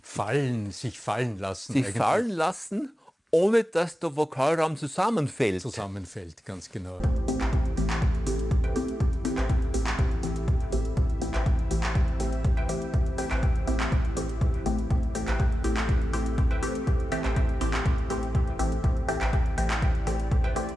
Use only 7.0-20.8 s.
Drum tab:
HH |xxoxxxoxxxoxxxox|xxoxxxoxxxoxxxox|xxoxxxoxxxoxxxox|xxoxxxoxxxoxxxox|
CP |---x---x--------|---x---x--------|---x---x--------|---x---x--------|
BD |o---o---o---o---|o---o---o---o---|o---o---o---o---|o---o---o---o---|

HH |xxoxxxoxxxoxxxox|xxoxxxoxxxoxxxox|xxoxxxoxxxoxxxox|
CP |---x---x--------|---x---x--------|---x---x--------|
BD |o---o---o---o---|o---o---o---o---|o---o---o---o---|